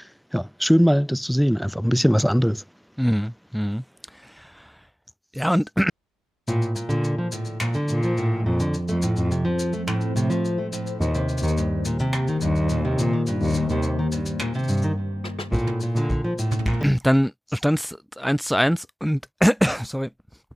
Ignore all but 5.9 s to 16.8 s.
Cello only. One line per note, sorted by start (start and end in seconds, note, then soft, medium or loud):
6.48 6.58 A#2 medium
6.90 7.01 A#2 medium
7.90 8.40 A#2 medium
8.46 8.56 F2 medium
8.89 9.09 F2 medium
9.17 9.27 F2 medium
10.16 10.26 A2 medium
11.01 11.11 D#2 medium
11.43 11.53 D#2 medium
12.42 12.92 D#2 medium
12.99 13.09 A#2 medium
13.41 13.62 D#2 medium
13.70 13.80 D#2 medium
14.68 14.79 G2 medium
15.52 15.63 A#2 medium
15.95 16.06 A#2 medium